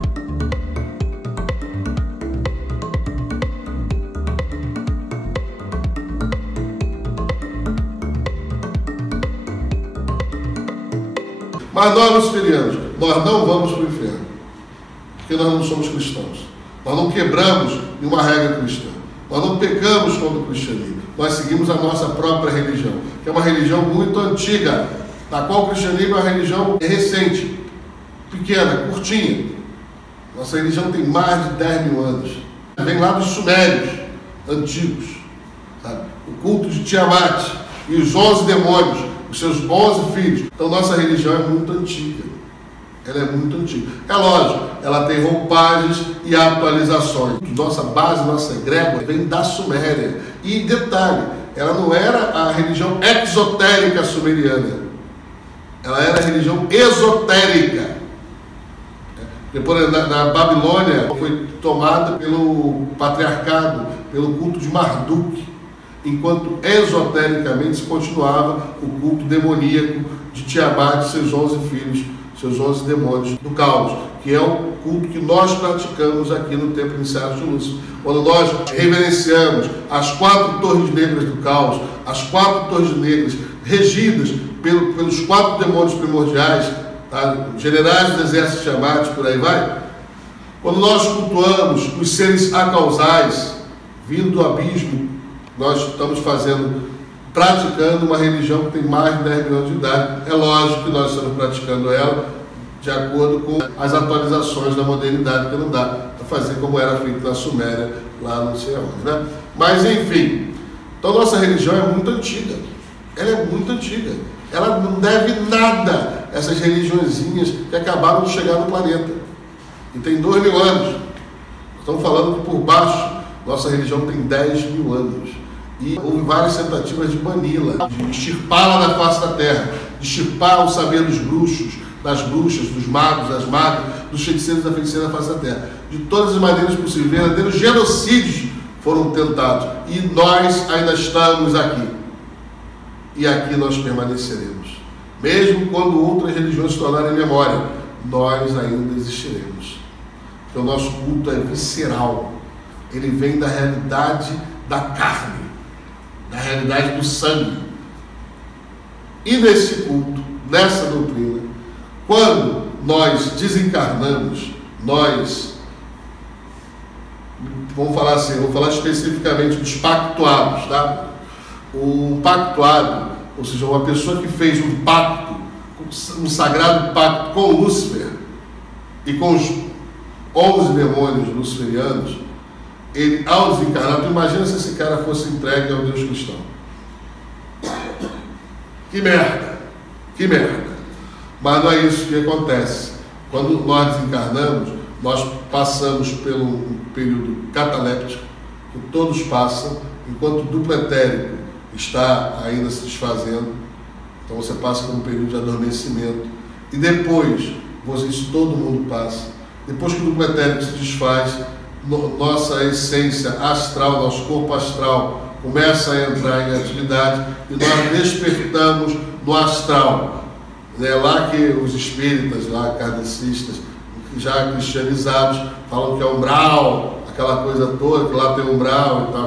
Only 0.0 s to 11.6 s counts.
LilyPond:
<<
  \new Staff \with { instrumentName = "Kalimba" } { \time 4/4 \key g \dorian \tempo 4 = 124 r16 d'16 r16 bes16 g16 r16 f'16 r16 g'16 r16 g16 f16 r16 d'16 r16 bes16 | g16 r16 e'16 r16 g'16 r16 g16 e16 r16 d'16 r16 bes16 c'16 r16 g16 r16 | g'16 r16 g16 f16 r16 d'16 r16 bes16 g16 r16 f'16 r16 g'16 r16 g16 f16 | r16 d'16 r16 a16 g16 r16 e'16 r16 g'16 r16 g16 e16 r16 d'16 r16 a16 |
g16 r16 f'16 r16 g'16 r16 g16 f16 r16 d'16 r16 bes16 g16 r16 f'16 r16 | g'16 r16 g16 e16 r16 d'16 r16 bes16 g16 r16 e'16 r16 g'16 r16 g16 e16 | }
  \new Staff \with { instrumentName = "Detuned saw bass" } { \clef bass \time 4/4 \key g \dorian g,,16 r16 d,4 r4 r16 f,,16 r8 g,16 c,16 | r8 c,4 r8. c,16 r16 c,16 r8 c,16 g,,16 | g,,16 r16 d,4 r4 r16 f,,16 r8 g,16 c,16 | r8 a,,4 r8. a,,16 r16 a,,16 r8 a,,16 e,,16 |
g,,16 r16 d,4 r4 r16 f,,16 r8 g,16 c,16 | r8 c,4 r2 r8 | }
  \new DrumStaff \with { instrumentName = "Drums" } \drummode { \time 4/4 bd8. toml16 <bd ss>8 toml8 bd8 toml8 <bd ss>4 | bd8. toml16 <bd ss>8 toml8 <bd ss>16 bd16 toml8 <bd ss>4 | bd8. toml16 <bd ss>8 toml8 bd8 toml8 <bd ss>4 | bd8. toml16 <bd ss>8 toml8 bd8 toml8 <bd ss>4 |
bd8. toml16 <bd ss>8 toml8 bd8 toml8 <bd ss>4 | bd8. toml16 <bd ss>8 toml8 ss8 toml8 ss4 | }
>>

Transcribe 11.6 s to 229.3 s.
Mas nós, luciferianos, nós não vamos para o inferno, porque nós não somos cristãos. Nós não quebramos nenhuma regra cristã. Nós não pecamos contra o cristianismo. Nós seguimos a nossa própria religião, que é uma religião muito antiga, na qual o cristianismo é uma religião recente, pequena, curtinha. Nossa religião tem mais de 10 mil anos. Vem lá dos sumérios antigos sabe? o culto de Tiamat e os onze demônios, os seus onze filhos. Então nossa religião é muito antiga. Ela é muito antiga. É lógico, ela tem roupagens e atualizações. Nossa base, nossa egrégora vem da Suméria. E detalhe, ela não era a religião exotérica sumeriana. Ela era a religião esotérica. Depois, na, na, Babilônia, foi tomada pelo patriarcado, pelo culto de Marduk enquanto esotericamente se continuava o culto demoníaco de Tiamat e seus onze filhos, seus onze demônios do caos, que é o culto que nós praticamos aqui no Templo Iniciado de Lúcifer. Quando nós reverenciamos as quatro torres negras do caos, as quatro torres negras regidas pelo, pelos quatro demônios primordiais, tá? generais do exército Tiamat, por aí vai, Quando nós cultuamos os seres acausais, vindo do abismo, nós estamos fazendo, praticando uma religião que tem mais de 10 milhões de idade. É lógico que nós estamos praticando ela de acordo com as atualizações da modernidade, que não dá para fazer como era feito na Suméria, lá no sei né? Mas enfim, então nossa religião é muito antiga. Ela é muito antiga. Ela não deve nada a essas religiõezinhas que acabaram de chegar no planeta. E tem dois mil anos. Estamos falando que por baixo, nossa religião tem 10 mil anos. E houve várias tentativas de bani-la, de extirpá-la da face da terra, de extirpar o saber dos bruxos, das bruxas, dos magos, das magas, dos feiticeiros da feiticeira da face da terra. De todas as maneiras possíveis, verdadeiros genocídios foram tentados. E nós ainda estamos aqui. E aqui nós permaneceremos. Mesmo quando outras religiões se tornarem memória, nós ainda existiremos. Porque o nosso culto é visceral. Ele vem da realidade da carne, da realidade do sangue. E nesse culto, nessa doutrina, quando nós desencarnamos, nós, vamos falar assim, vou falar especificamente dos pactuados, tá? O pactuado, ou seja, uma pessoa que fez um pacto, um sagrado pacto com Lúcifer e com os onze demônios luciferianos, ele, ao desencarnar, tu imagina se esse cara fosse entregue ao Deus cristão. Que merda! Que merda! Mas não é isso que acontece. Quando nós desencarnamos, nós passamos pelo período cataléptico, que todos passam, enquanto o duplo etérico está ainda se desfazendo. Então você passa por um período de adormecimento. E depois, isso todo mundo passa. Depois que o duplo etérico se desfaz, nossa essência astral, nosso corpo astral começa a entrar em atividade e nós despertamos no astral. É lá que os espíritas, lá kardecistas, já cristianizados, falam que é umbral, aquela coisa toda, que lá tem umbral e tal,